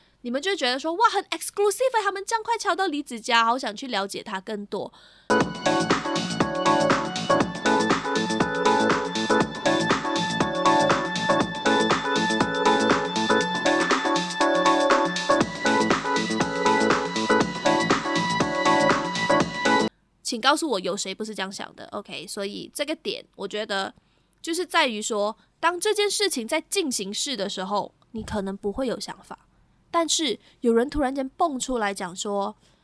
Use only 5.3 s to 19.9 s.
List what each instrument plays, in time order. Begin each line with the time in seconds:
Already playing: violin section F#5 F#6
5.30 tine electric piano G#4 A4 B4, shaker
5.40 fingered electric bass D2, kick, closed hi-hat, tambourine, high conga, shaker
5.54 closed hi-hat, tambourine, low conga, shaker
5.65 fingered electric bass A1, tine electric piano D4 E4 F#4 C#5, open hi-hat, tambourine
5.80 fingered electric bass A1, closed hi-hat, tambourine, high conga, shaker
5.90 fingered electric bass D2, kick, snare, closed hi-hat, shaker
6.04 tine electric piano D4 E4 F#4 C#5, closed hi-hat, tambourine, shaker
6.15 fingered electric bass A1, open hi-hat, tambourine, high conga
6.29 fingered electric bass A1, closed hi-hat, tambourine, shaker
6.40 fingered electric bass D2, tine electric piano D4 E4 F#4 C#5, kick, closed hi-hat, tambourine, shaker
6.55 closed hi-hat, tambourine, high conga, shaker
6.65 fingered electric bass A1, tine electric piano D4 E4 F#4 C#5, open hi-hat, tambourine
6.79 fingered electric bass A1, closed hi-hat, tambourine, shaker
6.90 fingered electric bass D2, tine electric piano D4 E4, kick, snare, closed hi-hat, shaker
7.04 closed hi-hat, high conga, shaker
7.15 fingered electric bass A1, open hi-hat, tambourine
7.29 fingered electric bass A1, tine electric piano D4 E4 F#4 C#5, closed hi-hat, tambourine, low conga, shaker
7.40 fingered electric bass A1, violin section A5 A6, kick, closed hi-hat, tambourine, high conga, shaker
7.55 closed hi-hat, tambourine, low conga, shaker
7.65 fingered electric bass A2, tine electric piano C#4 G#4 A4 B4, open hi-hat, tambourine
7.79 fingered electric bass A2, closed hi-hat, tambourine, high conga, shaker
7.90 fingered electric bass A1, kick, snare, closed hi-hat, shaker
8.04 tine electric piano C#4 G#4 A4 B4, closed hi-hat, tambourine, shaker
8.15 fingered electric bass A2, open hi-hat, tambourine, high conga
8.29 fingered electric bass A2, closed hi-hat, tambourine, shaker
8.40 fingered electric bass A1, tine electric piano C#4 G#4 A4 B4, kick, closed hi-hat, tambourine, shaker
8.55 closed hi-hat, high conga, shaker
8.65 fingered electric bass A2, tine electric piano C#4 G#4 A4 B4, open hi-hat, tambourine
8.79 fingered electric bass A2, closed hi-hat, tambourine, shaker
8.90 fingered electric bass A1, tine electric piano C#4 G#4 A4 B4, kick, snare, closed hi-hat, shaker
9.05 closed hi-hat, high conga, shaker
9.15 fingered electric bass A2, open hi-hat, tambourine
9.29 fingered electric bass A2, tine electric piano C#4 G#4 A4 B4, closed hi-hat, tambourine, low conga, shaker
9.40 fingered electric bass D2, kick, closed hi-hat, tambourine, high conga, shaker
9.55 closed hi-hat, tambourine, low conga, shaker
9.65 fingered electric bass A1, tine electric piano D4 E4 F#4 C#5, open hi-hat, tambourine
9.80 fingered electric bass A1, closed hi-hat, tambourine, high conga, shaker
9.90 fingered electric bass D2, kick, snare, closed hi-hat, shaker
10.04 tine electric piano D4 E4 F#4 C#5, closed hi-hat, tambourine, shaker
10.15 fingered electric bass A1, open hi-hat, tambourine, high conga
10.29 fingered electric bass A1, closed hi-hat, tambourine, shaker
10.40 fingered electric bass D2, tine electric piano D4 E4 F#4 C#5, kick, closed hi-hat, tambourine, shaker
10.55 closed hi-hat, high conga, shaker
10.65 fingered electric bass A1, tine electric piano D4 E4 F#4 C#5, open hi-hat, tambourine
10.80 fingered electric bass A1, closed hi-hat, tambourine, shaker
10.90 fingered electric bass D2, tine electric piano D4 E4 F#4 C#5, kick, snare, closed hi-hat, shaker
11.05 closed hi-hat, high conga, shaker
11.16 fingered electric bass A1, open hi-hat, tambourine
11.29 fingered electric bass A1, tine electric piano D4 E4 F#4 C#5, closed hi-hat, tambourine, low conga, shaker
11.40 fingered electric bass A1, kick, closed hi-hat, tambourine, high conga, shaker
11.55 closed hi-hat, tambourine, low conga, shaker
11.65 fingered electric bass A2, tine electric piano C#4 G#4 A4 B4, open hi-hat, tambourine
11.80 fingered electric bass A2, closed hi-hat, tambourine, high conga, shaker
11.91 fingered electric bass A1, kick, snare, closed hi-hat, shaker
12.04 tine electric piano C#4 G#4 A4 B4, closed hi-hat, tambourine, shaker
12.15 fingered electric bass A2, open hi-hat, tambourine, high conga
12.30 fingered electric bass A2, closed hi-hat, tambourine, shaker
12.40 fingered electric bass A1, tine electric piano C#4 G#4 A4 B4, kick, closed hi-hat, shaker
12.55 closed hi-hat, high conga, shaker
12.65 fingered electric bass A2, tine electric piano C#4 G#4 A4 B4, open hi-hat, tambourine
12.80 fingered electric bass A2, closed hi-hat, tambourine, shaker
12.90 fingered electric bass A1, tine electric piano G#4 A4 B4, kick, snare, closed hi-hat, shaker
13.04 closed hi-hat, high conga, shaker
13.15 fingered electric bass A2, open hi-hat, tambourine
13.29 fingered electric bass A2, tine electric piano C#4 G#4 A4 B4, closed hi-hat, tambourine, low conga, shaker
13.40 closed hi-hat, tambourine, high conga, shaker
13.54 closed hi-hat, tambourine, low conga, shaker
13.65 tine electric piano D4 E4 F#4 C#5, open hi-hat, tambourine
13.80 snare, closed hi-hat, tambourine, high conga, shaker
13.90 snare, closed hi-hat, tambourine, shaker
14.04 tine electric piano D4 E4 F#4 C#5, closed hi-hat, tambourine, shaker
14.15 open hi-hat, tambourine, high conga
14.29 closed hi-hat, tambourine, shaker
14.40 tine electric piano D4 E4 F#4 C#5, closed hi-hat, tambourine, shaker
14.54 closed hi-hat, tambourine, high conga, shaker
14.65 tine electric piano D4 E4 F#4 C#5, open hi-hat, tambourine
14.79 closed hi-hat, tambourine, shaker
14.89 tine electric piano D4 E4 F#4 C#5, snare, closed hi-hat, tambourine, shaker
15.05 closed hi-hat, tambourine, high conga, shaker
15.16 open hi-hat, tambourine
15.29 tine electric piano D4 E4 F#4 C#5, closed hi-hat, tambourine, low conga, shaker
15.40 fingered electric bass A1, violin section B5 B6, kick, closed hi-hat, ride, tambourine, high conga, shaker
15.55 closed hi-hat, tambourine, low conga, shaker
15.65 fingered electric bass A2, tine electric piano C#4 G#4 A4 B4, open hi-hat, tambourine
15.80 fingered electric bass A2, closed hi-hat, tambourine, high conga, shaker
15.90 fingered electric bass A1, kick, snare, closed hi-hat, ride, tambourine, shaker
16.04 tine electric piano C#4 G#4 A4 B4, closed hi-hat, tambourine, shaker
16.16 fingered electric bass A2, open hi-hat, tambourine, high conga
16.30 fingered electric bass A2, closed hi-hat, tambourine, shaker
16.40 fingered electric bass A1, tine electric piano C#4 G#4 A4 B4, kick, closed hi-hat, ride, tambourine, shaker
16.55 closed hi-hat, high conga, shaker
16.65 fingered electric bass A2, tine electric piano C#4 G#4 A4 B4, open hi-hat, tambourine
16.80 fingered electric bass A2, closed hi-hat, tambourine, shaker
16.90 fingered electric bass A1, tine electric piano C#4 G#4 A4 B4, kick, snare, closed hi-hat, ride, shaker
17.05 closed hi-hat, high conga, shaker
17.15 fingered electric bass A2, open hi-hat, tambourine
17.29 fingered electric bass A2, tine electric piano C#4 G#4 A4 B4, closed hi-hat, tambourine, low conga, shaker
17.40 fingered electric bass D2, kick, closed hi-hat, ride, tambourine, high conga, shaker
17.55 closed hi-hat, tambourine, low conga, shaker
17.65 fingered electric bass A1, tine electric piano D4 E4 F#4 C#5, open hi-hat, tambourine
17.79 fingered electric bass A1, closed hi-hat, tambourine, high conga, shaker
17.90 fingered electric bass D2, kick, snare, closed hi-hat, ride, shaker
18.04 tine electric piano D4 E4 F#4 C#5, closed hi-hat, tambourine, shaker
18.15 fingered electric bass A1, open hi-hat, tambourine, high conga
18.30 fingered electric bass A1, closed hi-hat, tambourine, shaker
18.40 fingered electric bass D2, tine electric piano D4 E4 F#4 C#5, kick, closed hi-hat, ride, tambourine, shaker
18.54 closed hi-hat, high conga, shaker
18.65 fingered electric bass A1, tine electric piano D4 E4 F#4 C#5, open hi-hat, tambourine
18.80 fingered electric bass A1, closed hi-hat, tambourine, shaker
18.90 fingered electric bass D2, tine electric piano D4 E4 F#4 C#5, kick, snare, closed hi-hat, ride, shaker
19.04 closed hi-hat, high conga, shaker
19.15 fingered electric bass A1, open hi-hat, tambourine
19.29 fingered electric bass A1, tine electric piano D4 E4 F#4 C#5, closed hi-hat, tambourine, low conga, shaker
19.40 fingered electric bass A1, kick, closed hi-hat, ride, tambourine, high conga, shaker
19.54 closed hi-hat, tambourine, low conga, shaker
19.65 fingered electric bass A2, tine electric piano C#4 G#4 A4 B4, open hi-hat, tambourine
19.79 fingered electric bass A2, closed hi-hat, tambourine, high conga, shaker